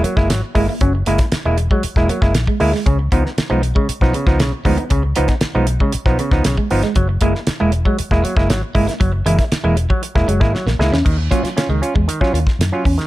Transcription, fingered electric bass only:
0.17 0.30 F#1 medium
0.30 0.41 G#1 medium
0.56 0.66 G1 medium
0.81 1.02 F#1 loud
1.07 1.17 F#1 loud
1.33 muted fingered electric bass stroke soft
1.45 1.66 E1 medium
1.84 muted fingered electric bass stroke soft
1.96 2.07 E1 medium
2.22 2.33 F#1 medium
2.35 2.45 A#1 medium
2.61 2.71 D2 medium
2.87 3.08 C#2 loud
3.12 3.23 C#2 medium
3.38 muted fingered electric bass stroke soft
3.51 3.71 B1 medium
3.89 muted fingered electric bass stroke medium
4.02 4.12 B1 loud
4.27 4.41 C#2 medium
4.41 4.51 B1 loud
4.65 4.76 D2 medium
4.91 5.12 C#2 loud
5.18 5.28 C#2 loud
5.43 muted fingered electric bass stroke soft
5.55 5.76 B1 medium
5.95 muted fingered electric bass stroke medium
6.06 6.17 B1 medium
6.32 6.42 C#2 medium
6.46 6.56 B1 loud
6.72 6.81 G1 medium
6.96 7.17 F#1 loud
7.22 7.32 F#1 medium
7.49 muted fingered electric bass stroke soft
7.61 7.82 E1 medium
8.00 muted fingered electric bass stroke soft
8.11 8.21 E1 medium
8.37 8.51 F#1 medium
8.51 8.61 G#1 loud
8.75 8.86 G1 medium
9.01 9.22 F#1 loud
9.26 9.36 F#1 medium
9.52 muted fingered electric bass stroke soft
9.64 9.85 E1 medium
10.16 10.27 E1 loud
10.28 10.41 F#1 medium
10.41 10.52 G#1 medium
10.66 10.77 A#1 loud
10.79 10.90 C#2 medium
10.91 11.02 E2 medium
11.06 11.27 D#2 loud
11.43 muted fingered electric bass stroke soft
11.69 11.80 C#2 medium
11.96 12.06 E2 medium
12.21 muted fingered electric bass stroke soft
12.34 12.44 D#2 loud
12.59 12.70 F#2 medium
12.86 12.96 E2 medium

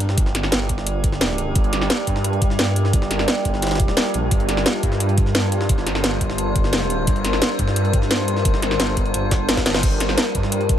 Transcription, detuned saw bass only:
0.00 0.16 G2 loud
0.18 0.51 G1 loud
0.52 1.54 G1 loud
1.55 1.89 G1 loud
2.07 2.92 G2 loud
2.93 3.27 G1 loud
3.45 3.95 G1 loud
4.14 4.30 A#1 loud
4.31 4.64 G1 loud
4.83 5.68 G2 loud
5.69 6.02 G1 loud
6.04 7.06 G1 loud
7.07 7.40 G1 loud
7.59 8.44 G2 loud
8.45 8.78 G1 loud
8.80 9.13 G1 loud
9.14 9.82 G1 loud
9.83 10.16 G1 loud
10.35 10.78 G2 loud

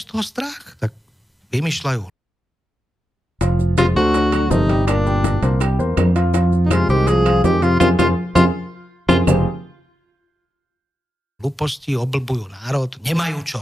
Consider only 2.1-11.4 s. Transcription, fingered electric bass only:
3.41 3.92 F1 medium
3.96 4.47 D2 medium
4.51 5.37 G1 medium
5.42 5.77 C2 medium
5.79 5.96 E2 medium
5.97 6.83 F2 medium
6.89 7.40 C2 medium
7.44 7.78 F2 medium
7.81 7.94 F2 medium
7.99 8.13 F2 medium
8.35 8.49 F2 medium
9.08 9.22 F2 medium
9.27 9.44 F1 medium

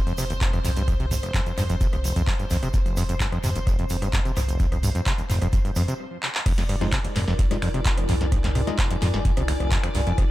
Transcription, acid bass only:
0.07 0.13 F2 loud
0.18 0.25 C3 medium
0.30 0.34 D#2 medium
0.41 0.51 F1 medium
0.53 0.59 F2 loud
0.65 0.71 F2 medium
0.77 0.83 G2 medium
0.88 0.94 F2 loud
1.00 1.06 C3 medium
1.11 1.15 D#2 medium
1.23 1.32 F1 medium
1.34 1.41 F2 loud
1.46 1.52 F2 medium
1.57 1.64 G2 medium
1.69 1.76 F2 loud
1.81 1.87 C3 medium
1.93 1.97 D#2 medium
2.04 2.14 F1 medium
2.16 2.22 F2 loud
2.27 2.34 F2 medium
2.39 2.45 G2 medium
2.50 2.57 F2 loud
2.63 2.69 C3 medium
2.74 2.78 D#2 medium
2.86 2.95 F1 medium
2.97 3.04 F2 loud
3.09 3.15 F2 medium
3.20 3.27 G2 medium
3.32 3.39 F2 loud
3.44 3.50 C3 medium
3.56 3.59 D#2 medium
3.67 3.77 F1 medium
3.79 3.85 F2 loud
3.90 3.97 F2 medium
4.02 4.08 G2 medium
4.13 4.20 F2 loud
4.25 4.32 C3 medium
4.37 4.41 D#2 medium
4.48 4.58 F1 medium
4.60 4.66 F2 loud
4.72 4.78 F2 medium
4.83 4.90 G2 medium
4.95 5.01 F2 loud
5.06 5.13 C3 medium
5.18 5.22 D#2 medium
5.30 5.40 F1 medium
5.42 5.48 F2 loud
5.53 5.59 F2 medium
5.65 5.71 G2 medium
5.76 5.83 F2 loud
5.88 5.94 C3 medium
6.46 6.53 F2 loud
6.58 6.64 F2 medium
6.69 6.76 G2 medium
6.81 6.87 F2 loud
6.92 6.99 C3 medium
7.04 7.08 D#2 medium
7.16 7.26 F1 medium
7.28 7.34 F2 loud
7.39 7.46 F2 medium
7.51 7.57 G2 medium
7.62 7.69 F2 loud
7.74 7.80 C3 medium
7.86 7.89 D#2 medium
7.98 8.07 F1 medium
8.09 8.15 F2 loud
8.21 8.27 F2 medium
8.32 8.39 G2 medium
8.44 8.50 F2 loud
8.55 8.62 C3 medium
8.67 8.71 D#2 medium
8.79 8.88 F1 medium
8.91 8.97 F2 loud
9.02 9.08 F2 medium
9.14 9.20 G2 medium
9.25 9.32 F2 loud
9.37 9.43 C3 medium
9.48 9.52 D#2 medium
9.60 9.70 F1 medium
9.71 9.78 F2 loud
9.83 9.90 F2 medium
9.95 10.01 G2 medium
10.07 10.13 F2 loud
10.18 10.25 C3 medium

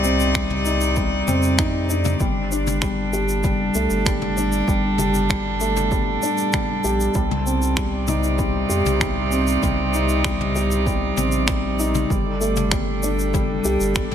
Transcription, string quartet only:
0.00 2.20 C3 medium
0.00 3.15 C4 medium
0.00 2.20 D#4 medium
0.00 2.95 D5 loud
2.20 7.15 G3 medium
2.20 7.15 D4 medium
2.77 7.90 A4 medium
7.16 12.10 C3 medium
7.27 12.86 C4 medium
7.51 12.10 D#4 medium
7.95 13.40 D5 medium
12.11 14.14 G3 medium
12.18 14.14 A4 medium
12.31 14.14 D4 medium

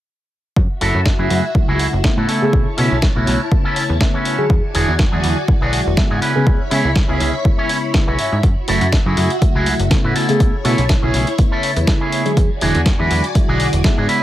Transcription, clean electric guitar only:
0.81 1.00 E4 loud
0.81 1.00 F#4 medium
0.81 1.00 A4 loud
1.19 1.43 E4 medium
1.19 1.44 F#4 medium
1.19 1.44 G#4 medium
1.68 1.86 E4 medium
1.68 1.86 F#4 loud
1.68 1.86 G#4 loud
2.04 muted clean electric guitar stroke soft
2.17 2.27 E4 medium
2.17 2.29 F#4 medium
2.17 2.28 A4 medium
2.28 2.69 C#4 medium
2.28 2.69 E4 medium
2.28 2.69 A4 medium
2.77 2.97 C#4 loud
2.77 2.97 E4 medium
2.77 2.97 A4 loud
3.16 3.40 C#4 medium
3.16 3.40 E4 medium
3.16 3.41 F#4 medium
3.64 3.83 C#4 loud
3.64 3.83 E4 medium
3.64 3.83 A4 loud
4.00 muted clean electric guitar stroke soft
4.14 4.44 C#4 medium
4.14 4.44 E4 medium
4.14 4.44 F#4 medium
4.74 4.93 D4 medium
4.74 4.93 F#4 loud
4.74 4.94 G#4 loud
5.12 5.37 D4 medium
5.12 5.37 F#4 medium
5.12 5.37 G#4 medium
5.61 5.79 D4 loud
5.61 5.79 F#4 medium
5.61 5.80 G#4 loud
5.97 muted clean electric guitar stroke soft
6.10 6.21 D4 medium
6.10 6.22 F#4 medium
6.10 6.22 G#4 medium
6.21 6.62 C#4 medium
6.21 6.62 E4 medium
6.21 6.62 B4 medium
6.71 6.90 C#4 medium
6.71 6.90 E4 loud
6.71 6.90 G#4 loud
7.08 7.33 C#4 medium
7.08 7.34 E4 medium
7.08 7.34 G#4 medium
7.58 7.76 C#4 loud
7.58 7.76 E4 medium
7.58 7.76 C#5 loud
7.94 muted clean electric guitar stroke soft
8.07 8.38 C#4 medium
8.07 8.38 E4 medium
8.07 8.38 F#4 medium
8.68 8.87 E4 medium
8.68 8.87 F#4 loud
8.68 8.87 A4 loud
9.06 9.30 E4 medium
9.06 9.31 F#4 medium
9.06 9.31 G#4 medium
9.55 9.73 E4 medium
9.55 9.73 F#4 loud
9.55 9.73 G#4 loud
10.04 10.14 E4 medium
10.04 10.16 F#4 medium
10.04 10.15 B4 medium
10.15 10.56 C#4 medium
10.15 10.56 E4 medium
10.15 10.56 A4 medium
10.65 10.84 C#4 loud
10.65 10.84 E4 medium
10.65 10.84 A4 loud
11.02 11.27 C#4 medium
11.02 11.27 E4 medium
11.02 11.27 G#4 loud
11.51 11.70 C#4 loud
11.51 11.70 E4 loud
11.51 11.70 A4 loud
11.87 muted clean electric guitar stroke soft
12.00 12.31 C#4 medium
12.00 12.31 E4 medium
12.00 12.31 G#4 medium
12.61 12.80 D4 loud
12.61 12.80 F#4 loud
12.61 12.80 G#4 loud
12.99 13.24 D4 medium
12.99 13.24 F#4 medium
12.99 13.24 B4 loud
13.48 13.66 D4 medium
13.48 13.66 F#4 medium
13.48 13.67 G#4 loud
13.84 muted clean electric guitar stroke soft
13.97 14.09 D4 medium
13.97 14.09 F#4 medium
13.97 14.09 G#4 medium
14.08 14.22 C#4 medium
14.08 14.22 E4 medium
14.08 14.22 B4 loud

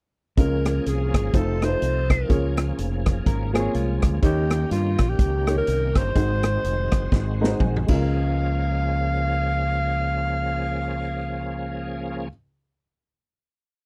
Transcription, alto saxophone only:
0.39 0.90 A#4 medium
0.88 1.38 G#4 medium
1.37 1.65 A4 medium
1.64 2.12 C5 loud
2.11 2.59 A#4 medium
4.25 4.68 G4 medium
4.72 5.11 F4 medium
5.09 5.57 G4 medium
5.58 5.98 A#4 loud
5.97 7.61 C5 loud
7.88 12.28 F5 medium

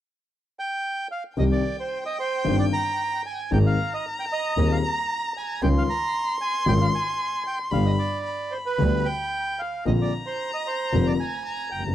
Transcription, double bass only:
1.37 1.60 C2 medium
2.46 2.68 G1 medium
3.52 3.74 G#1 medium
4.57 4.79 D#2 medium
5.63 5.84 C#2 medium
6.67 6.89 G#1 medium
7.72 7.94 G1 medium
8.79 9.01 D2 medium
9.87 10.09 A#1 medium
10.94 11.15 F1 medium
11.72 11.94 F#1 soft

